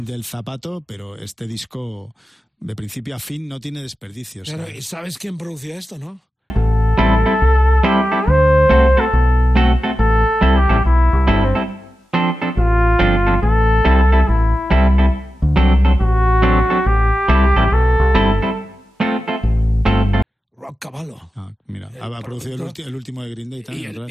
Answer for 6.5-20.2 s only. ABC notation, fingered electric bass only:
X:1
M:4/4
L:1/16
Q:"Swing 16ths" 1/4=70
K:Am
V:1 name="Fingered electric bass" clef=bass
A,,,2 A,,, z C,,2 z2 D,,2 C,, z B,,,3 z | A,,, z C,, A,,, B,,, C,, G,,, z4 z A,,,2 G,,,2 | A,,,2 C,,2 A,,, z C,,2 z D,, C,,2 A,,,3 z | A,,, z C,, A,,, B,,, C,, G,,, z4 z A,,,2 G,,,2 |]